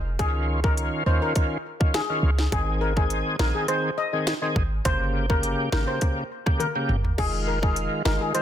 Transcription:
Already playing: 808-style bass F1
0.19 808-style bass C#2, tonewheel organ D#3 C#4 F4, steel pan G#4, kick, closed hi-hat
0.64 tonewheel organ D#3 C#4 F4, steel pan A#4, kick
0.77 closed hi-hat
1.06 808-style bass D#2, tonewheel organ D#3 C#4 F4, steel pan C5
1.22 steel pan A#4
1.35 tonewheel organ D#3 C#4 F4, kick, closed hi-hat
1.80 tonewheel organ D#3 C#4 F4, kick
1.94 steel pan G#4, snare, closed hi-hat
2.09 tonewheel organ D#3 C#4 F4
2.23 808-style bass C#2
2.39 snare
2.52 808-style bass G#1, tonewheel organ D#3 C4 G#4, steel pan G#4, kick, closed hi-hat
2.81 steel pan A#4
2.96 tonewheel organ D#3 C4 G#4, steel pan G#4, kick
3.10 closed hi-hat
3.39 808-style bass A#1, tonewheel organ D#3 C4 G#4, steel pan A#4, snare
3.55 steel pan G#4
3.68 tonewheel organ D#3 C4 G#4, steel pan C5, closed hi-hat
3.98 steel pan D#5
4.13 tonewheel organ D#3 C4 G#4
4.27 snare, closed hi-hat
4.42 tonewheel organ D#3 C4 G#4
4.56 808-style bass G#1, kick
4.85 808-style bass G1, tonewheel organ C#3 A#3 G4, steel pan C5, kick, closed hi-hat
5.29 tonewheel organ C#3 A#3 G4, steel pan A#4, kick
5.43 closed hi-hat
5.72 808-style bass G#1, tonewheel organ C#3 A#3 G4, steel pan A#4, snare
5.88 steel pan C5
6.01 tonewheel organ C#3 A#3 G4, kick, closed hi-hat
6.46 tonewheel organ C#3 A#3 G4, kick, cross-stick
6.60 steel pan A#4, closed hi-hat, high tom
6.75 tonewheel organ C#3 A#3 G4
6.89 808-style bass G1, mid tom
7.05 floor tom
7.18 808-style bass F1, tonewheel organ D#3 G#3 F4, steel pan G#4, kick, crash
7.47 steel pan A#4
7.62 tonewheel organ D#3 G#3 F4, steel pan G#4, kick
7.76 closed hi-hat
8.05 808-style bass G1, tonewheel organ D#3 G#3 F4, steel pan A#4, snare
8.21 steel pan G#4
8.34 tonewheel organ D#3 G#3 F4, steel pan C5, closed hi-hat

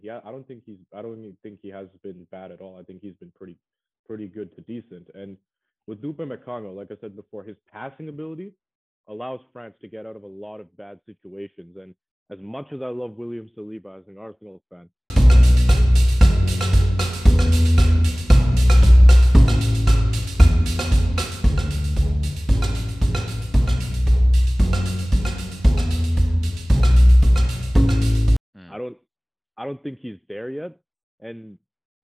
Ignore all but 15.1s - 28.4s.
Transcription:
15.16 upright bass B1, kick, closed hi-hat
15.30 cross-stick
15.43 closed hi-hat
15.57 closed hi-hat
15.69 kick, cross-stick, closed hi-hat
15.95 closed hi-hat
16.08 closed hi-hat
16.21 upright bass F#2, kick, cross-stick, closed hi-hat
16.47 closed hi-hat
16.61 cross-stick, closed hi-hat
16.73 kick, closed hi-hat
16.99 cross-stick, closed hi-hat
17.13 closed hi-hat
17.25 upright bass E2, kick, closed hi-hat
17.39 cross-stick
17.52 closed hi-hat
17.65 closed hi-hat
17.78 kick, cross-stick, closed hi-hat
18.04 closed hi-hat
18.18 closed hi-hat
18.30 upright bass B1, kick, cross-stick, closed hi-hat
18.57 closed hi-hat
18.70 cross-stick, closed hi-hat
18.82 kick, closed hi-hat
19.09 cross-stick, closed hi-hat
19.22 closed hi-hat
19.35 upright bass A1, kick, closed hi-hat
19.48 cross-stick
19.61 closed hi-hat
19.75 closed hi-hat
19.87 kick, cross-stick, closed hi-hat
20.13 closed hi-hat
20.27 closed hi-hat
20.40 upright bass E2, kick, cross-stick, closed hi-hat
20.66 closed hi-hat
20.79 cross-stick, closed hi-hat
20.92 kick, closed hi-hat
21.18 cross-stick, closed hi-hat
21.32 closed hi-hat
21.44 upright bass D2, kick, closed hi-hat
21.58 cross-stick
21.70 closed hi-hat
21.84 closed hi-hat
21.96 kick, closed hi-hat
22.23 closed hi-hat
22.36 closed hi-hat
22.49 upright bass A1, kick, closed hi-hat
22.62 cross-stick
22.75 closed hi-hat
22.89 closed hi-hat
23.01 upright bass A1, kick, closed hi-hat
23.15 cross-stick
23.28 closed hi-hat
23.42 closed hi-hat
23.54 upright bass B1, kick, closed hi-hat
23.67 cross-stick
23.80 closed hi-hat
23.94 closed hi-hat
24.07 kick, closed hi-hat
24.33 closed hi-hat
24.47 closed hi-hat
24.59 upright bass F#2, kick, closed hi-hat
24.73 cross-stick
24.86 closed hi-hat
24.99 closed hi-hat
25.12 upright bass F#2, kick, closed hi-hat
25.25 cross-stick
25.38 closed hi-hat
25.51 closed hi-hat
25.64 upright bass E2, kick, closed hi-hat
25.78 cross-stick
25.90 closed hi-hat
26.04 closed hi-hat
26.17 kick, closed hi-hat
26.43 closed hi-hat
26.57 closed hi-hat
26.70 upright bass B1, kick, closed hi-hat
26.83 cross-stick
26.96 closed hi-hat
27.09 closed hi-hat
27.22 upright bass B1, kick, closed hi-hat
27.36 cross-stick
27.49 closed hi-hat
27.63 closed hi-hat
27.75 upright bass A1, kick, closed hi-hat
27.89 cross-stick
28.01 closed hi-hat
28.15 closed hi-hat
28.28 kick, closed hi-hat

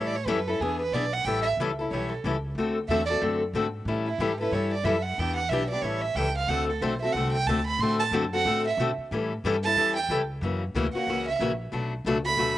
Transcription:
Already playing: upright bass A2, steel-string acoustic guitar E3 G3 C#4 E4 A4
0.07 violin D5
0.16 violin C#5
0.26 upright bass F#2, steel-string acoustic guitar E3 G3 C#4 E4 A4, violin B4
0.48 steel-string acoustic guitar C#4 E4 A4, violin A4
0.60 upright bass E2, steel-string acoustic guitar E3 B3 D4 G#4, violin G#4
0.80 violin B4
0.92 upright bass B1, steel-string acoustic guitar E3 B3 D4 G#4, violin D5
1.13 violin F#5
1.25 upright bass A1, steel-string acoustic guitar E3 G3 C#4 E4 A4, violin G5
1.42 violin E5
1.57 upright bass C#2, steel-string acoustic guitar E3 G3
1.61 steel-string acoustic guitar C#4 E4 A4
1.79 steel-string acoustic guitar C#4 E4 A4
1.91 upright bass B1, steel-string acoustic guitar E3 G3 C#4 E4 A4, violin C#5
2.11 violin A4
2.24 upright bass C#2, steel-string acoustic guitar E3 G3 C#4 E4 A4
2.55 upright bass D2, steel-string acoustic guitar D3 A3 C4 F#4
2.60 steel-string acoustic guitar A4
2.88 upright bass E2, steel-string acoustic guitar D3 A3 C4 F#4 A4, violin E5
3.06 violin D5
3.10 steel-string acoustic guitar C4 F#4 A4
3.21 upright bass F#2, steel-string acoustic guitar D3 A3 C4 F#4 A4
3.53 upright bass G#2, steel-string acoustic guitar D3 A3 C4 F#4 A4
3.85 upright bass A2, steel-string acoustic guitar E3 G3 C#4 E4 A4
4.06 violin E4
4.18 upright bass G#2, steel-string acoustic guitar E3 G3 C#4 E4 A4, violin G4
4.40 steel-string acoustic guitar C#4 E4 A4, violin B4
4.51 upright bass G2, steel-string acoustic guitar E3 G3 C#4 E4 A4, violin C#5
4.73 violin D5
4.84 upright bass F#2, steel-string acoustic guitar E3 G3 C#4 E4 A4, violin E5
5.03 violin F#5
5.18 upright bass E2, steel-string acoustic guitar E3 B3 D4 G4, violin G5
5.36 violin F#5
5.49 upright bass B1, steel-string acoustic guitar E3 B3 D4 G4, violin E5
5.70 steel-string acoustic guitar B3 D4 G4, violin D5
5.82 upright bass A1, steel-string acoustic guitar E3 G3 C#4 E4 A4, violin C#5
6.02 violin E5
6.15 upright bass C#2, steel-string acoustic guitar E3 G3 C#4 E4 A4, violin G5
6.37 violin F5
6.48 upright bass D2, steel-string acoustic guitar D3 A3 C4 F#4 A4, violin F#5
6.70 violin A4
6.81 upright bass B1, steel-string acoustic guitar D3 A3 C4 F#4 A4, violin C5
7.01 steel-string acoustic guitar C4 F#4 A4, violin E5
7.12 upright bass C2, steel-string acoustic guitar D3, violin F#5
7.17 steel-string acoustic guitar A3 C4 F#4 A4
7.33 violin G5
7.46 upright bass D2, steel-string acoustic guitar D3 A3 C4 F#4 A4, violin A5
7.67 violin B5
7.78 upright bass A2, steel-string acoustic guitar D3 A3 C4, violin C6
7.83 steel-string acoustic guitar F#4 A4
7.99 violin A5
8.11 upright bass F#2, steel-string acoustic guitar D3 A3 C4 F#4 A4
8.33 steel-string acoustic guitar C4 F#4 A4, violin F#5
8.45 upright bass A2, steel-string acoustic guitar D3 A3 C4 F#4 A4
8.67 violin E5
8.77 upright bass B2, steel-string acoustic guitar D3 A3 C4 F#4 A4
8.98 muted upright bass stroke
9.11 upright bass A2, steel-string acoustic guitar E3 G3 C#4 E4 A4
9.44 upright bass G2, steel-string acoustic guitar E3 G3 C#4 E4 A4
9.64 steel-string acoustic guitar C#4 E4 A4, violin A5
9.76 upright bass E2, steel-string acoustic guitar E3 G3 C#4 E4 A4
9.96 violin G5
10.09 upright bass C#2, steel-string acoustic guitar E3 G3 C#4 E4 A4
10.41 upright bass F#2, steel-string acoustic guitar C#3 E3 A#3 C#4 F#4
10.75 upright bass D2, steel-string acoustic guitar C#3 E3 A#3 C#4 F#4
10.94 steel-string acoustic guitar A#3 C#4 F#4, violin F#5, muted upright bass stroke
11.07 upright bass C#2, steel-string acoustic guitar C#3 E3 A#3 C#4 F#4
11.28 violin E5
11.39 upright bass A#1, steel-string acoustic guitar C#3 E3 A#3 C#4 F#4
11.72 upright bass B1, steel-string acoustic guitar B2 F#3 A3 D4 F#4
12.05 upright bass C#2, steel-string acoustic guitar B2 F#3 A3 D4 F#4
12.25 steel-string acoustic guitar A3 D4 F#4, violin B5
12.36 upright bass D2, steel-string acoustic guitar B2 F#3 A3 D4 F#4

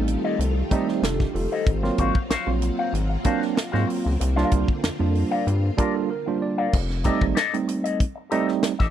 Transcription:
Already playing: analog synth bass A1, string machine D#3 G3 A3 F4, tine electric piano G3 A3 C4 D#4
0.08 closed hi-hat
0.24 clean electric guitar G4 A4 D#5
0.39 analog synth bass C2, closed hi-hat
0.71 tine electric piano G3 A3 C4 D#4 D#5, clean electric guitar G4 A4 D#5, kick, closed hi-hat
0.88 tine electric piano C5, muted clean electric guitar stroke, snare
1.02 analog synth bass F1, tine electric piano D4 F4 A4, muted clean electric guitar stroke, snare, closed hi-hat
1.20 tine electric piano G4, muted clean electric guitar stroke, kick, snare
1.34 analog synth bass F1, tine electric piano F4 A4, open hi-hat
1.52 clean electric guitar G4 A4 D#5, tine electric piano A4 C5
1.66 analog synth bass G#1, string machine F#3 A#3 C4 F4, kick, closed hi-hat
1.83 tine electric piano F#3 A#3 C4 F4, snare
1.98 analog synth bass G#1, clean electric guitar F#4 C5 F5, kick, closed hi-hat
2.15 kick
2.30 analog synth bass A#1, tine electric piano C4 F4, clean electric guitar F#4 C5 F5, snare, closed hi-hat
2.47 analog synth bass A#1, tine electric piano F#3 A#3 C4 F4
2.62 muted clean electric guitar stroke, closed hi-hat
2.79 clean electric guitar F#4 C5 F5
2.93 analog synth bass G#1, closed hi-hat
3.10 muted clean electric guitar stroke
3.24 tine electric piano F#3 A#3 C4 D4, clean electric guitar F#4 C5 F5, kick, closed hi-hat
3.41 muted clean electric guitar stroke, snare
3.55 muted clean electric guitar stroke, snare, closed hi-hat
3.72 analog synth bass G#2, tine electric piano F#3 A#3 C4 F4, clean electric guitar F#4 C5 F5, snare
3.87 muted clean electric guitar stroke, open hi-hat
4.05 analog synth bass C#2, muted clean electric guitar stroke
4.20 analog synth bass C2, string machine D3 F4, muted clean electric guitar stroke, closed hi-hat
4.36 tine electric piano G3 A#3 D4 F4, clean electric guitar A#4 D5 F5, snare
4.51 analog synth bass C2, muted clean electric guitar stroke, kick, closed hi-hat
4.68 muted clean electric guitar stroke, kick
4.83 analog synth bass F2, tine electric piano D4 F4, muted clean electric guitar stroke, snare, closed hi-hat
4.99 analog synth bass F2, tine electric piano G3 A#3 D4 F4, muted clean electric guitar stroke
5.15 open hi-hat
5.31 clean electric guitar A#4 D5 F5
5.47 analog synth bass G2, closed hi-hat
5.77 tine electric piano G3 A#3 D4 F4 G4, clean electric guitar A#4 D5 F5, kick, closed hi-hat
5.95 tine electric piano A4
6.10 tine electric piano A#4, muted clean electric guitar stroke
6.26 tine electric piano G3 A#3 D4 F4 C5, muted clean electric guitar stroke
6.42 tine electric piano D5
6.58 clean electric guitar A#4 D5 F5
6.73 analog synth bass F1, kick, crash
6.90 snare
7.04 tine electric piano G3 A3 C4 D#4, clean electric guitar G4 A4 D#5, kick, closed hi-hat
7.21 analog synth bass G#1, kick
7.35 clean electric guitar G4 A4 D#5, snare, closed hi-hat
7.53 tine electric piano G3 A3 C4 D#4, closed hi-hat
7.68 muted clean electric guitar stroke, closed hi-hat
7.84 clean electric guitar G4 A4 D#5, closed hi-hat
8.00 kick, closed hi-hat
8.16 muted clean electric guitar stroke
8.30 tine electric piano G3 A3 C4 D#4, clean electric guitar G4 A4 D#5, closed hi-hat
8.48 muted clean electric guitar stroke, snare
8.63 muted clean electric guitar stroke, snare, closed hi-hat
8.79 analog synth bass A1, clean electric guitar G4 A4 D#5, kick, snare

